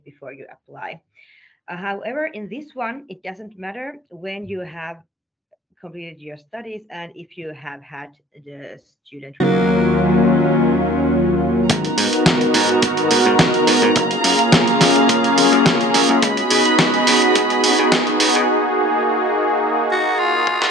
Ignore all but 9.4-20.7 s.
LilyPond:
<<
  \new Staff \with { instrumentName = "String section" } { \time 4/4 \key gis \dorian \tempo 4 = 106 << { <dis fis>1 | ais''1~ | ais''1 | b''1 |
r1 | } \\ { <cis' eis'>1 | <b fis'>1 | <gis' eis''>1 | <fis' dis''>1 |
r1 | } >> }
  \new Staff \with { instrumentName = "Tenor saxophone" } { \time 4/4 \key gis \dorian ais4 r2. | r1 | r1 | r1 |
r2 r8 fis'8 eis'4 | }
  \new Staff \with { instrumentName = "Analog synth pad" } { \time 4/4 \key gis \dorian <dis, fis ais cis' eis'>1 | <b dis' fis' ais'>4. <b dis' fis' ais'>2~ <b dis' fis' ais'>8 | <ais cis' eis' gis'>4. <ais cis' eis' gis'>2~ <ais cis' eis' gis'>8 | <b dis' fis' gis'>4. r8 <b dis' fis' gis'>4. r8 |
<ais dis' fis' gis'>4 <ais dis' fis' gis'>4 r2 | }
  \new Staff \with { instrumentName = "Slap bass" } { \clef bass \time 4/4 \key gis \dorian r1 | gis,,16 r16 gis,16 r16 gis,,16 r16 gis,8 gis,,8 gis,16 gis,16 gis,,16 r16 gis,16 gis,16 | fis,,16 r16 fis,16 r16 fis,,16 r16 fis,8 fis,,8 fis,16 fis,16 fis,,16 r16 fis,16 fis,16 | cis,16 r16 cis16 r16 cis,16 r16 cis8 cis,8 cis16 cis16 cis,16 r16 cis16 cis16 |
r1 | }
  \new DrumStaff \with { instrumentName = "Drums" } \drummode { \time 4/4 r4 r4 r4 r4 | <hh bd>16 hh16 hho16 hh16 <hh bd sn>16 hh16 hho16 hh16 <hh bd>16 hh16 hho16 hh16 <hh bd sn>16 hh16 hho16 hh16 | <hh bd>16 hh16 hho16 hh16 <hh bd sn>16 hh16 <hho sn>16 hh16 <hh bd>16 hh16 hho16 hh16 <hh bd sn>16 hh16 hho16 hh16 | <hh bd>16 hh16 hho16 hh16 <hh bd sn>16 hh16 hho16 hh16 <hh bd>16 hh16 hho16 hh16 <hh bd sn>16 hh16 hho16 hh16 |
r4 r4 r4 r8 tommh16 sn16 | }
>>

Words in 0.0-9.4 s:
before you apply. Uh, However, in this one, it doesn't matter when you have completed your studies and if you have had the student